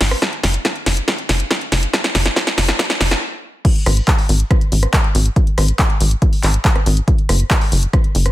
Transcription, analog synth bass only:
0.01 G#1
0.43 F#1
0.86 F#1
1.29 F#1
1.72 F#1
2.15 F#1
2.58 F#1
3.01 F#1
3.86 G#1
4.29 G#1
4.72 G#1
5.15 G#1
5.58 G#1
6.01 G#1
6.43 G#1
6.86 G#1
7.29 F#1
7.72 F#1
8.15 F#1

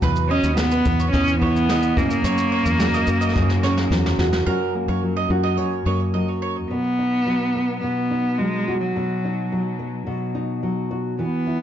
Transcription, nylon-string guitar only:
Already playing: F#3 F#4
0.58 B3
0.86 B3
1.13 E3
1.42 E4
1.68 B3
1.97 F#2
2.24 F#2
2.79 F#3
3.07 A#3
3.36 F#2
3.64 C#4
3.92 F#3
4.19 F#4
4.48 F#2 F#4
4.75 A#3
5.03 F#3
5.31 F#4
5.58 F#2
5.87 A#3
6.14 F#3
6.71 B2
6.99 D#4
7.26 F#3
7.55 B3
7.83 B2
8.11 D#4
8.39 F#3
8.68 F#4
8.96 B2
9.25 D#4
9.52 F#3
9.79 B3
10.07 B2
10.35 D#4
10.63 F#3
10.91 F#4
11.19 E3
11.47 E4

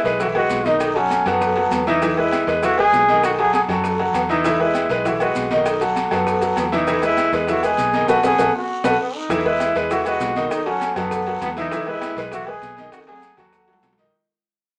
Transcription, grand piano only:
0.05 G#3 G#4 B4
0.20 E3 E4 E5
0.35 G#3 G#4 B4
0.66 D#3 D#4 D#5
0.96 F#3 F#4 A4
1.26 F#3 F#4 A4
1.57 F#3 F#4 A4
1.87 E3 E4 E5
2.02 E3 E4 E5
2.18 G#3 G#4 B4
2.48 G#3 G#4 B4
2.63 E3 E4 E5
2.78 G#3 G#4 B4
3.09 D#3 D#4 D#5
3.39 F#3 F#4 A4
3.69 F#3 F#4 A4
3.99 F#3 F#4 A4
4.30 E3 E4 E5
4.45 E3 E4 E5
4.60 G#3 G#4 B4
4.90 G#3 G#4 B4
5.05 E3 E4 E5
5.21 G#3 G#4 B4
5.51 D#3 D#4 D#5
5.81 F#3 F#4 A4
6.11 F#3 F#4 A4
6.41 F#3 F#4 A4
6.72 E3 E4 E5
6.87 E3 E4 E5
7.03 G#3 G#4 B4
7.33 G#3 G#4 B4
7.49 E3 E4 E5
7.64 G#3 G#4 B4
7.94 D#3 D#4 D#5
8.09 F#4 A4 B4
8.24 F#4 A4 B4
8.39 F#4 A4 B4
8.85 F#4 A4 B4
9.30 E3 E4 E5
9.45 G#3 G#4 B4
9.76 G#3 G#4 B4
9.91 E3 E4 E5
10.06 G#3 G#4 B4
10.36 D#3 D#4 D#5
10.66 F#3 F#4 A4
10.97 F#3 F#4 A4
11.27 F#3 F#4 A4
11.57 E3 E4 E5
11.73 E3 E4 E5
11.88 G#3 G#4 B4
12.18 G#3 G#4 B4
12.32 E3 E4 E5
12.48 G#3 G#4 B4
12.78 D#3 D#4 D#5
13.07 F#3 A3 F#4
13.38 F#3 F#4 A4
13.68 F#3 F#4 A4
13.98 D#3 D#4 D#5

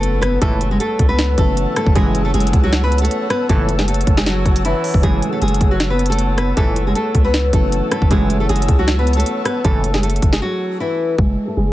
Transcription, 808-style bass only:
Already playing: F#1
0.42 F#1
0.99 C#2
1.38 F#1
1.87 F#1
1.96 F#1
2.34 F#1
2.53 C#2
3.49 F#1
4.07 F#1
4.46 F#1
4.94 F#1
5.03 F#1
5.42 F#1
5.61 F#1
6.57 F#1
7.15 C#2
7.53 F#1
8.02 F#1
8.11 F#1
8.49 F#1
8.69 C#2
9.65 F#1
10.22 F#1
11.18 F#1
11.57 F#1

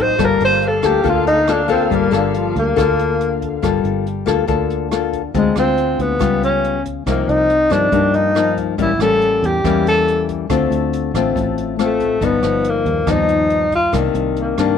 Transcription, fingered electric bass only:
Already playing: A1
0.19 G1
0.41 G1
0.83 D2
1.04 D2
1.91 G1
2.12 G1
2.56 D2
2.77 D2
3.63 G1
3.84 G1
4.27 D2
4.49 D2
5.34 D2
5.56 D2
5.99 D2
6.20 C#2
7.06 C2
7.28 C2
7.71 G2
7.92 G2
8.78 A1
8.98 A1
9.43 E2
9.64 E2
10.50 D2
10.70 D2
11.14 A1
11.36 A1
12.21 G1
12.43 G1
12.85 D#2
13.07 D#2
13.93 C2
14.14 C2
14.58 G2

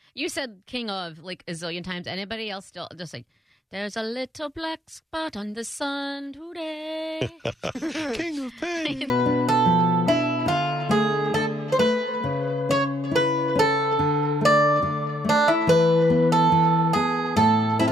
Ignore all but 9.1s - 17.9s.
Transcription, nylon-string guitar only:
Already playing: B2
9.26 D4
9.66 F3
10.07 D4
10.46 D3
10.89 A3
11.34 D3
11.79 A3
12.24 C#3
12.69 C#4
13.11 E4
13.55 C#4
13.99 D3
14.41 A3
14.83 D3
15.25 A3
15.67 E3
16.10 B3
16.52 E3
16.95 B3
17.36 A2
17.80 C4

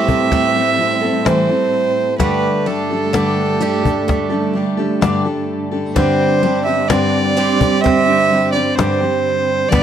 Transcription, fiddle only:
Already playing: E5
1.25 C5
2.18 B4
2.66 A4
5.95 C5
6.65 E5
6.88 D5
7.81 E5
8.52 D5
8.75 C5
9.69 D5

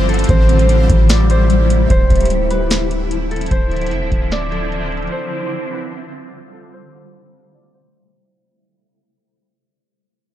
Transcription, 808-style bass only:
Already playing: G1
0.29 A1
0.90 A1
1.90 D1
2.10 D1
3.51 D1
3.91 F1
4.01 D1
4.12 D1

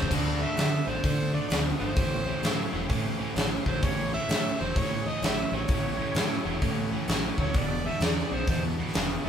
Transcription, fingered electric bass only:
0.10 D2
0.58 D3
0.87 A1
1.04 D3
1.50 D2
1.80 G1
1.96 A1
2.43 A2
2.73 E1
2.89 A2
3.35 A1
3.66 A1
3.83 A1
4.29 A2
4.60 E1
4.76 A2
5.22 A1
5.52 A1
5.68 A1
6.15 A2
6.45 E1
6.62 A2
7.08 A1
7.38 D2
7.55 E1
8.00 E2
8.31 B1
8.48 E2
8.95 E1
9.24 E1

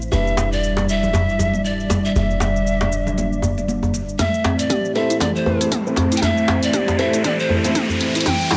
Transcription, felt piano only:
0.12 G3 D4 E4 B4
4.95 A3 C4 E4 C5
5.46 A3 C4 E4 C5
5.87 A3 C4 E4 C5
6.99 A3 C4 E4 C5
7.50 A3 C4 E4 C5
7.64 A3 C4 E4 E5

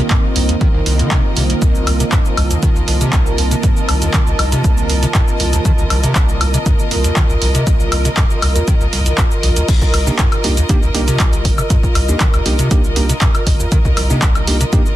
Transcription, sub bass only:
0.36 C2
0.86 C2
1.37 C2
1.87 C2
2.37 C2
2.88 C2
3.38 C2
3.89 C2
4.39 C2
4.89 C2
5.40 C2
5.90 C2
6.41 C2
6.91 C2
7.42 C2
7.92 C2
8.42 C2
8.93 C2
9.43 A#1
9.94 C2
10.44 C2
10.95 C2
11.45 G1
11.95 C2
12.46 C2
12.96 C2
13.47 G1
13.97 C2
14.47 C2

